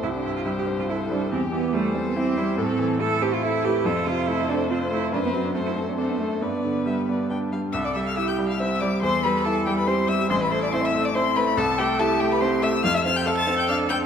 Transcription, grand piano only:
X:1
M:3/4
L:1/8
Q:1/4=141
K:C
V:1 name="Grand piano"
C,, G,, G, C E G, | E,, E, G, C E G, | A,, E, A, C E A, | F,, C, A, C F A, |
^F,, ^F, A, C D A, | G,, D, G, B, D G, | C,, G, E G, C G, | E,, G, E G, C G, |
A,,, A, E A, C A, | C,, A, E A, C A, | F,, C A C D C |]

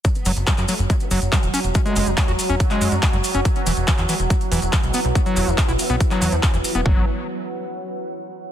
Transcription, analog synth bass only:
X:1
M:4/4
L:1/16
Q:1/4=141
K:Emix
V:1 name="Analog synth bass" clef=bass
z2 F,,, F,,, z F,, z F,,, z2 F,,, F,,, z E,,, z E,,, | z2 F,,, F,,, z E,,, z E,,, z2 F,, F,, z F,,, z F,,, | z2 E,,, E,,, z E,, z E,,, z2 E,,, E,,, z B,,, z B,,, | z2 E,,, E,,, z B,,, z B,,, z2 E,, E,, z E,,, z E,,, |
F,,,2 z12 z2 |]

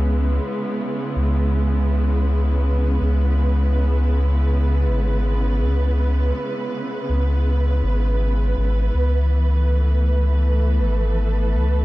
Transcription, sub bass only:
X:1
M:4/4
L:1/8
Q:"Swing 16ths" 1/4=81
K:C#m
V:1 name="Sub bass" clef=bass
C,, z2 C,,4- C,, | C,,4- C,, G,,,2 C,,- | C,, z2 C,,2 G,,,2 G,,, | C,,4- C,, G,,,2 C,, |]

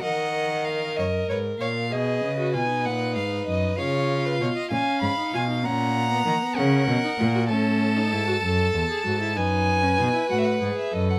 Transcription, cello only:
X:1
M:12/8
L:1/8
Q:3/8=64
K:G#m
V:1 name="Cello" clef=bass
D,3 F,, G,, A,, B,, C, B,, A,, G,, F,, | C,2 B,, A,, G,, B,, A,,2 D, C, B,, A,, | [K:F#dor] A,,2 G,, F,, E,, G,, F,,2 B,, A,, G,, F,, |]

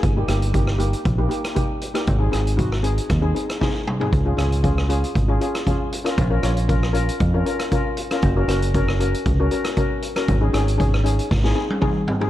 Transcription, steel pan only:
X:1
M:4/4
L:1/16
Q:1/4=117
K:Abmix
V:1 name="Steel pan"
z [B,E=G] [B,EG] z [B,EG] z [B,EG]2 z [B,EG] [B,EG] z [B,EG]2 z [B,EG] | z [CEA] [CEA] z [CEG] z [CEA]2 z [CEA] [CEA] z [CEA]2 z [CEA] | z [DFA] [DFA] z [DFA] z [DFA]2 z [DFA] [DFA] z [DFA]2 z [DFB] | z [DFB] [DFd] z [DFB] z [DFB]2 z [DFB] [DFB] z [DFB]2 z [DFB] |
z [DGB] [DGB] z [DGB] z [DGB]2 z [DGB] [DGB] z [DGB]2 z [DGB] | z [DEA] [DEA] z [DEA] z [DEA]2 z [CEA] [CEA] z [CEA]2 z [CEA] |]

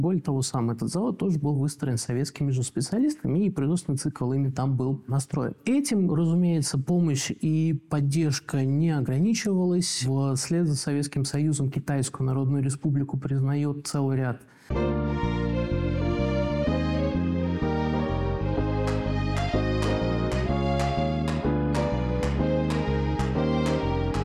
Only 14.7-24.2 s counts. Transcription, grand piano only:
X:1
M:4/4
L:1/8
Q:"Swing" 1/4=126
K:Ab
V:1 name="Grand piano"
[B,=DFB=d]3 z2 [B,DFBd]2 z | [A,CEA_c=c]3 z [G,B,EGB] [G,B,EGcd]2 z | [A,CEAc]3 z [CE_GAc] [_C=CEGAB]2 z | [A,DFAd]3 z [=B,=DFA=B] [B,DFA_b]2 z |
[A,CEAc]3 z [B,DEGB] [B,DEGB]2 z |]
V:2 name="Grand piano" clef=bass
=D,3 z4 z | E,3 z E,3 z | A,,3 z A,,3 z | D,3 z =D,3 z |
E,3 z E,3 z |]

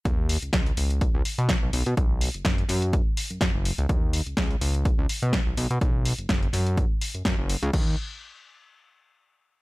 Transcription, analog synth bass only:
X:1
M:4/4
L:1/16
Q:"Swing 16ths" 1/4=125
K:Cblyd
V:1 name="Analog synth bass" clef=bass
E,,3 D,, D,,2 ^C,,3 C,, z =B,,2 =B,,, B,,, B,, | =B,,,3 ^F,,, F,,,2 ^F,,3 z2 G,, G,, G,,,2 D,, | E,,3 D,, D,,2 ^C,,3 C,, z =B,,2 =B,,, B,,, B,, | =B,,,3 ^F,,, F,,,2 ^F,,3 z2 G,, G,, G,,,2 D,, |
E,,2 z12 z2 |]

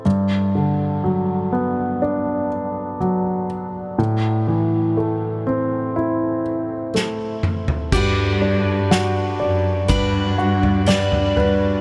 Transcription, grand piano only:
X:1
M:4/4
L:1/8
Q:1/4=61
K:G
V:1 name="Grand piano"
G,, D, F, B, D2 F,2 | A,, E, A, C E2 A,2 | G D F d B F d B |]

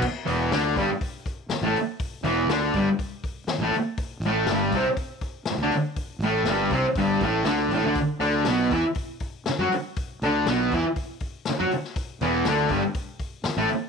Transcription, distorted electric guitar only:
X:1
M:4/4
L:1/16
Q:1/4=121
K:Bdor
V:1 name="Distorted electric guitar" clef=bass
z2 [E,,E,]2 [D,D]2 [=G,,=G,] z6 [A,,A,] z2 | z2 [E,,E,]2 [D,D]2 [=G,,=G,] z6 [A,,A,] z2 | z2 [A,,A,]2 [=G,,=G,]2 [=C,=C] z6 [D,D] z2 | z2 [A,,A,]2 [=G,,=G,]2 [=C,=C] z [G,,G,]2 [A,,A,]2 [D,D]2 [A,,A,] [D,D] |
z2 [D,D]2 [B,,B,]2 [E,E] z6 [F,F] z2 | z2 [D,D]2 [B,,B,]2 [E,E] z6 [F,F] z2 | z2 [E,,E,]2 [D,D]2 [=G,,=G,] z6 [A,,A,] z2 |]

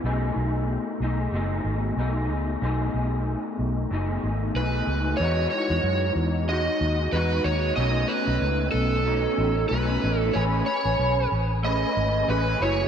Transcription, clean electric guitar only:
X:1
M:4/4
L:1/8
Q:"Swing 16ths" 1/4=93
K:Bmix
V:1 name="Clean electric guitar"
[B,,A,DG]3 [A,DG] [B,,A,DG]2 [B,,A,DG]2 | [B,,A,DG]4 [B,,A,DG]2 [B,,A,DG]2 | [E,G,DF]4 [G,DF]2 [G,DF]2 | [B,,A,CD]4 [B,,A,CD]2 [B,,A,CD]2 |
[A,CGB] [CGB]3 [A,CGB]2 [A,CGB] [F,A,EG] |]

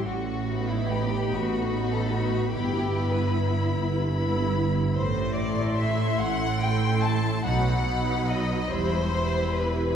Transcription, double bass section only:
X:1
M:6/8
L:1/8
Q:3/8=49
K:Em
V:1 name="Double bass section" clef=bass
A,,,3 A,,,3 | G,,,3 G,,,3 | A,,,3 A,,,3 | B,,,3 E,,,3 |]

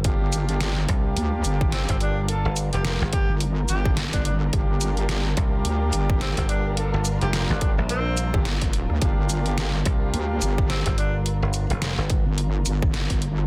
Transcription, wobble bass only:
X:1
M:4/4
L:1/16
Q:"Swing 16ths" 1/4=107
K:Gm
V:1 name="Wobble bass" clef=bass
G,,,6 z2 D,,2 G,,,3 z3 | z6 z G,,,3 G,,,3 G,,,3 | G,,,6 z2 D,,2 G,,,3 z3 | z8 z3 G,,,4 D,, |
G,,,6 z2 D,,2 G,,,3 z3 | z6 z G,,,3 G,,,3 G,,,3 |]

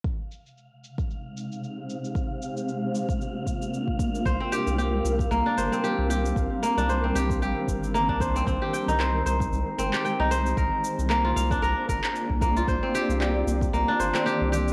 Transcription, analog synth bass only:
X:1
M:4/4
L:1/16
Q:"Swing 16ths" 1/4=114
K:Ablyd
V:1 name="Analog synth bass" clef=bass
z16 | z16 | C,, z2 C,,3 C,,2 C,, z G,,, z2 C,,3 | C,, z2 C,,3 C,,2 B,,, z G,,,3 C,,3 |
C,, z2 C,,3 C,,2 C,, z G,,, z2 C,,3 | C,, z2 C,,3 C,,2 C,, z G,,, z2 C,,3 | C,, z2 C,,3 C,,2 C,, z G,,, z2 C,,3 |]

